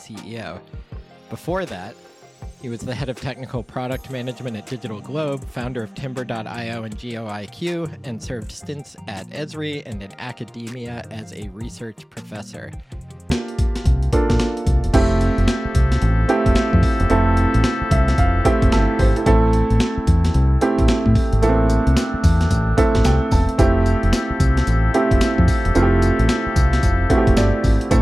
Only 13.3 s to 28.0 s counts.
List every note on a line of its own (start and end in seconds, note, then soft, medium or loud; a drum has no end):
13.30 13.79 A#3 medium
13.30 13.79 D4 medium
13.30 13.79 F4 medium
13.30 13.79 G4 medium
13.30 snare loud
13.30 closed hi-hat medium
13.48 closed hi-hat medium
13.58 kick medium
13.58 closed hi-hat medium
13.75 snare medium
13.75 closed hi-hat soft
13.85 14.07 C2 loud
13.85 kick medium
13.85 closed hi-hat medium
14.03 closed hi-hat soft
14.13 14.89 A#3 medium
14.13 14.89 D4 medium
14.13 14.89 F4 medium
14.13 14.89 A4 medium
14.13 kick medium
14.13 closed hi-hat medium
14.30 14.38 A#1 medium
14.30 kick medium
14.30 snare medium
14.30 closed hi-hat soft
14.39 snare loud
14.39 closed hi-hat medium
14.57 closed hi-hat medium
14.67 14.80 C2 medium
14.67 kick medium
14.67 closed hi-hat medium
14.84 14.92 E1 medium
14.84 closed hi-hat medium
14.93 15.28 F1 loud
14.93 19.22 F3 medium
14.93 15.95 A3 medium
14.93 15.95 C4 medium
14.93 27.87 C4 medium
14.93 21.38 E4 medium
14.93 15.95 E4 medium
14.93 19.22 G4 medium
14.93 15.95 G4 loud
14.93 19.22 A4 medium
14.93 kick loud
14.93 closed hi-hat medium
14.93 crash loud
15.21 closed hi-hat medium
15.38 15.46 F1 medium
15.38 closed hi-hat medium
15.48 snare loud
15.48 closed hi-hat medium
15.65 muted fingered electric bass stroke soft
15.75 15.96 C2 medium
15.75 kick medium
15.75 closed hi-hat medium
15.92 snare medium
15.92 closed hi-hat medium
16.02 16.23 A1 loud
16.02 closed hi-hat medium
16.28 17.05 A3 medium
16.28 17.05 C4 medium
16.28 17.05 E4 medium
16.28 17.05 G4 loud
16.28 closed hi-hat medium
16.46 16.54 F1 medium
16.46 kick medium
16.46 closed hi-hat medium
16.55 snare loud
16.55 closed hi-hat medium
16.73 16.81 F2 loud
16.73 kick loud
16.83 kick loud
16.83 open hi-hat medium
17.00 17.08 E1 loud
17.00 closed hi-hat medium
17.10 17.45 F1 loud
17.10 18.11 A3 medium
17.10 18.11 C4 medium
17.10 18.11 E4 medium
17.10 18.12 A4 medium
17.10 closed hi-hat medium
17.37 closed hi-hat medium
17.54 17.62 A1 medium
17.54 closed hi-hat medium
17.64 snare loud
17.64 closed hi-hat medium
17.81 muted fingered electric bass stroke medium
17.91 18.12 C2 loud
17.91 18.17 E5 medium
17.91 kick loud
17.91 closed hi-hat medium
18.08 snare medium
18.08 closed hi-hat medium
18.18 18.39 F1 medium
18.18 18.43 F5 medium
18.18 kick medium
18.18 closed hi-hat medium
18.45 19.21 A3 medium
18.45 19.21 C4 medium
18.45 18.72 E4 medium
18.45 18.73 G4 medium
18.45 18.70 G5 medium
18.45 kick medium
18.45 closed hi-hat medium
18.62 18.70 F1 medium
18.62 kick loud
18.62 closed hi-hat medium
18.72 18.86 G1 medium
18.72 18.98 A4 medium
18.72 18.98 E5 medium
18.72 19.23 A5 medium
18.72 snare loud
18.72 closed hi-hat medium
18.99 19.13 G#1 medium
18.99 19.16 G4 medium
18.99 19.15 C5 medium
18.99 kick medium
18.99 open hi-hat medium
19.16 19.25 E4 medium
19.16 19.26 A4 medium
19.16 closed hi-hat medium
19.26 19.61 A1 loud
19.26 20.27 A3 medium
19.26 23.42 A3 medium
19.26 20.28 C4 medium
19.26 20.28 E4 medium
19.26 20.28 A4 loud
19.26 kick loud
19.26 closed hi-hat medium
19.53 closed hi-hat medium
19.70 19.78 A1 medium
19.70 closed hi-hat medium
19.80 snare loud
19.80 closed hi-hat medium
19.97 muted fingered electric bass stroke soft
20.07 20.28 E2 medium
20.07 kick loud
20.07 closed hi-hat medium
20.25 snare medium
20.25 closed hi-hat medium
20.34 20.56 C2 loud
20.34 closed hi-hat medium
20.61 21.37 A3 medium
20.61 21.37 C4 medium
20.61 21.38 E4 medium
20.61 21.38 G4 medium
20.61 closed hi-hat medium
20.79 20.86 A1 medium
20.79 kick loud
20.79 closed hi-hat medium
20.88 snare loud
20.88 closed hi-hat medium
21.06 21.13 A2 loud
21.06 kick medium
21.15 kick medium
21.15 open hi-hat medium
21.33 21.40 G#1 medium
21.33 closed hi-hat medium
21.42 21.77 A1 loud
21.42 22.43 A3 medium
21.42 21.51 A#3 medium
21.42 23.42 D4 medium
21.42 22.44 E4 medium
21.42 22.44 A4 medium
21.42 closed hi-hat medium
21.42 tambourine medium
21.49 22.47 C4 medium
21.70 closed hi-hat medium
21.70 tambourine medium
21.87 21.94 C2 medium
21.87 closed hi-hat medium
21.97 snare loud
21.97 closed hi-hat medium
21.97 tambourine medium
22.14 muted fingered electric bass stroke soft
22.24 22.45 E2 medium
22.24 kick loud
22.24 open hi-hat medium
22.24 tambourine medium
22.41 snare medium
22.41 closed hi-hat medium
22.50 22.72 A1 loud
22.50 kick medium
22.50 closed hi-hat medium
22.50 tambourine medium
22.77 23.53 A3 medium
22.77 23.53 C4 medium
22.77 23.54 E4 medium
22.77 23.54 A4 loud
22.77 23.03 E5 medium
22.77 kick medium
22.77 closed hi-hat medium
22.95 23.03 A1 medium
22.95 kick loud
22.95 snare medium
22.95 closed hi-hat medium
23.04 23.18 C2 medium
23.04 23.30 G5 medium
23.04 snare loud
23.04 closed hi-hat medium
23.04 tambourine medium
23.31 23.45 E1 medium
23.31 23.57 A5 medium
23.31 kick medium
23.31 open hi-hat medium
23.31 tambourine medium
23.49 closed hi-hat medium
23.58 23.93 F1 loud
23.58 27.87 F3 medium
23.58 24.60 A3 medium
23.58 24.60 C4 medium
23.58 28.01 E4 medium
23.58 24.60 E4 medium
23.58 27.87 G4 medium
23.58 24.60 G4 loud
23.58 27.87 A4 medium
23.58 kick loud
23.58 closed hi-hat medium
23.58 tambourine medium
23.86 closed hi-hat medium
23.86 tambourine medium
24.03 24.11 F1 medium
24.03 closed hi-hat medium
24.13 snare loud
24.13 closed hi-hat medium
24.13 tambourine medium
24.30 muted fingered electric bass stroke soft
24.40 24.61 C2 medium
24.40 kick loud
24.40 closed hi-hat medium
24.40 tambourine medium
24.57 snare medium
24.57 closed hi-hat medium
24.67 24.88 A1 medium
24.67 closed hi-hat medium
24.67 tambourine medium
24.94 25.70 A3 medium
24.94 25.70 C4 medium
24.94 25.70 E4 medium
24.94 25.70 G4 medium
24.94 closed hi-hat medium
25.11 25.19 F1 medium
25.11 kick medium
25.11 closed hi-hat medium
25.21 snare loud
25.21 closed hi-hat medium
25.21 tambourine medium
25.38 25.46 F2 loud
25.38 kick medium
25.48 kick medium
25.48 open hi-hat medium
25.48 tambourine medium
25.65 25.73 E1 medium
25.65 closed hi-hat medium
25.75 26.10 F1 loud
25.75 26.76 A3 medium
25.75 26.76 C4 medium
25.75 26.76 E4 medium
25.75 25.84 F4 medium
25.75 closed hi-hat medium
25.75 tambourine medium
25.82 26.80 G4 medium
26.02 closed hi-hat medium
26.02 tambourine medium
26.19 26.27 A1 medium
26.19 closed hi-hat medium
26.29 snare loud
26.29 closed hi-hat medium
26.29 tambourine medium
26.46 muted fingered electric bass stroke soft
26.56 26.77 C2 medium
26.56 kick loud
26.56 closed hi-hat medium
26.56 tambourine medium
26.73 snare medium
26.73 closed hi-hat medium
26.83 27.04 F1 loud
26.83 kick medium
26.83 closed hi-hat medium
26.83 tambourine medium
27.10 27.86 A3 medium
27.10 27.86 C4 medium
27.10 27.86 E4 medium
27.10 27.19 F#4 medium
27.10 kick medium
27.10 closed hi-hat medium
27.17 27.89 G4 medium
27.27 27.35 F1 medium
27.27 kick medium
27.27 closed hi-hat medium
27.37 27.50 G1 loud
27.37 27.88 D5 medium
27.37 snare loud
27.37 closed hi-hat medium
27.37 tambourine loud
27.64 27.77 G#1 medium
27.64 kick medium
27.64 open hi-hat medium
27.64 tambourine medium
27.81 closed hi-hat medium
27.91 28.01 A1 loud
27.91 28.01 A3 medium
27.91 28.01 C4 medium
27.91 28.01 E4 medium
27.91 28.01 A4 medium
27.91 kick loud
27.91 closed hi-hat medium
27.91 tambourine medium